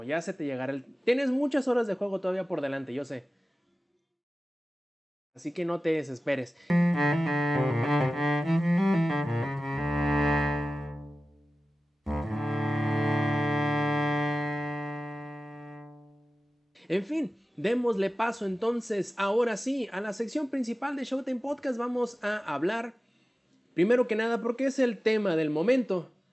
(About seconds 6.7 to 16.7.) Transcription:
6.70 F3
6.97 D3
7.13 E3
7.26 D3
7.55 C3
7.70 A#2
7.84 D3
8.00 C3
8.14 D3
8.45 E3
8.61 F3
8.77 G3
8.94 E3
9.10 D3
9.27 A#2
9.43 C#3
9.60 C#3
9.77 D2 D3
12.07 D2
12.28 A2 D3

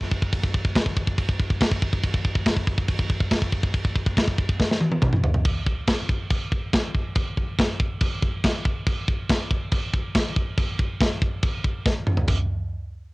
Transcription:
0.01 kick
0.12 kick
0.22 kick
0.33 kick, crash
0.43 kick
0.54 kick
0.65 kick
0.75 kick, snare, crash
0.86 kick
0.97 kick
1.07 kick
1.18 kick, crash
1.29 kick
1.40 kick
1.50 kick
1.61 kick, snare, crash
1.72 kick
1.82 kick
1.93 kick
2.04 kick, crash
2.14 kick
2.25 kick
2.35 kick
2.46 kick, snare, crash
2.57 kick
2.67 kick
2.78 kick
2.88 kick, crash
2.99 kick
3.10 kick
3.20 kick
3.31 kick, snare, crash
3.42 kick
3.52 kick
3.63 kick
3.74 kick, crash
3.85 kick
3.96 kick
4.06 kick
4.17 kick, snare, crash
4.28 kick
4.38 kick
4.49 kick
4.60 kick, snare
4.71 snare
4.81 high tom
4.92 high tom
5.02 kick, mid tom
5.13 mid tom
5.24 floor tom
5.34 floor tom
5.45 kick, china
5.67 kick
5.87 kick, snare, china
6.09 kick
6.30 kick, china
6.52 kick
6.73 kick, snare, china
6.95 kick
7.15 kick, china
7.37 kick
7.59 kick, snare, china
7.80 kick
8.01 kick, china
8.22 kick
8.44 kick, snare, china
8.65 kick
8.87 kick, china
9.08 kick
9.29 kick, snare, china
9.51 kick
9.71 kick, china
9.94 kick
10.15 kick, snare, china
10.36 kick
10.58 kick, china
10.79 kick
11.00 kick, snare, china
11.22 kick
11.43 kick, china
11.64 kick
11.86 kick, snare
12.07 mid tom
12.17 floor tom
12.28 kick, floor tom, china

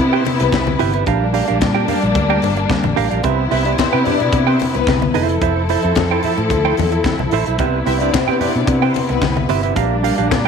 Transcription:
Already playing: C3 B3 E4
0.00 C3
0.13 C4 E4 G4 B4 C5 G5
0.25 muted clean electric guitar stroke, open hi-hat, muted conga
0.40 C2 B3 B4, muted clean electric guitar stroke, closed hi-hat
0.52 C2, muted clean electric guitar stroke, kick, snare, closed hi-hat, high conga
0.67 muted clean electric guitar stroke, high conga
0.79 G1 E4 G4 B4 E5, open hi-hat
0.94 E4 G4 B4 E5, closed hi-hat
1.06 A#1 G3 A#3 D4 G4 A#4 F5, kick, closed hi-hat, muted conga
1.33 D4 G4 A#4 F5, open hi-hat
1.48 A#1 D4 G4 A#4 F5, closed hi-hat
1.61 A#2, muted clean electric guitar stroke, kick, snare, closed hi-hat, high conga
1.74 D4 G4 A#4 G5
1.88 D4 G4 A#4 F5, open hi-hat, low conga
2.02 A#1, muted clean electric guitar stroke, closed hi-hat
2.15 D2, muted clean electric guitar stroke, kick, closed hi-hat, muted conga, low conga
2.30 D4 G4 A#4 G5
2.42 G1, muted clean electric guitar stroke, open hi-hat, muted conga
2.57 muted clean electric guitar stroke, closed hi-hat
2.70 muted clean electric guitar stroke, kick, snare, closed hi-hat, high conga
2.84 A1, muted clean electric guitar stroke, high conga
2.96 A1 D4 G4 A#4 F5, open hi-hat
3.11 A#1 D4 G4 A#4 F5, closed hi-hat
3.23 C2 C3 B3 C4 E4 G4 B4 E5, kick, closed hi-hat, muted conga
3.51 C2 C4 E4 G4 B4 E5, open hi-hat
3.65 C4 D4 G4 B4 D5 E5, closed hi-hat
3.78 C4 C5, kick, snare, closed hi-hat, high conga
3.92 C3 B3 C4 G4 B4 G5
4.05 C4 D4 G4 B4 D5 E5, open hi-hat, low conga
4.20 B2, muted clean electric guitar stroke, closed hi-hat
4.33 C3, muted clean electric guitar stroke, kick, closed hi-hat, muted conga
4.47 C4 G4 B4 C5 G5
4.59 muted clean electric guitar stroke, open hi-hat, muted conga
4.75 C2 B3 B4, muted clean electric guitar stroke, closed hi-hat
4.87 C2, muted clean electric guitar stroke, kick, snare, closed hi-hat, high conga
5.02 muted clean electric guitar stroke, high conga
5.14 F1 F3 E4 A4 C5 E5, open hi-hat
5.29 muted clean electric guitar stroke, closed hi-hat
5.41 F1 E4 A4 C5 E5, kick, closed hi-hat
5.69 E4 A4 C5 E5, open hi-hat
5.82 F2 E4 A4 C5 E5, closed hi-hat
5.95 F2, kick, snare, closed hi-hat, high conga
6.11 E4 A4 C5 G5
6.23 E4 A4 C5 E5, open hi-hat, low conga
6.38 A2, muted clean electric guitar stroke, closed hi-hat
6.50 D2, muted clean electric guitar stroke, kick, closed hi-hat, muted conga, low conga
6.65 E4 A4 C5 G5
6.77 E2, muted clean electric guitar stroke, open hi-hat, muted conga, low conga
6.92 muted clean electric guitar stroke, closed hi-hat
7.04 muted clean electric guitar stroke, kick, snare, closed hi-hat, high conga
7.19 C2, muted clean electric guitar stroke, high conga
7.31 A1 E4 A4 C5 E5, open hi-hat
7.46 B1 E4 A4 C5 E5, closed hi-hat
7.59 C2 C3 B3 C4 G4 B4 E5, kick, closed hi-hat, muted conga
7.86 C2 C4 E4 G4 B4 E5, open hi-hat
8.00 C4 D4 G4 B4 D5 E5, closed hi-hat
8.14 C4 C5, kick, snare, closed hi-hat, high conga
8.28 C3 B3 C4 G4 B4 G5
8.40 C4 D4 G4 B4 D5 E5, open hi-hat, low conga
8.55 B2, muted clean electric guitar stroke, closed hi-hat
8.67 C3, muted clean electric guitar stroke, kick, closed hi-hat, muted conga
8.82 C4 G4 B4 C5 G5
8.94 muted clean electric guitar stroke, open hi-hat, muted conga
9.09 C2 B3 B4, muted clean electric guitar stroke, closed hi-hat
9.21 C2, muted clean electric guitar stroke, kick, snare, closed hi-hat, high conga
9.37 muted clean electric guitar stroke, high conga
9.49 G1 C4 G4 B4 E5, open hi-hat
9.63 C4 G4 B4 E5, closed hi-hat
9.76 A#1 G3 A#3 D4 G4 A#4 F5, kick, closed hi-hat, muted conga
10.03 D4 G4 A#4 F5, open hi-hat
10.18 A#1 D4 G4 A#4 F5, closed hi-hat
10.31 A#2, kick, snare, closed hi-hat, high conga

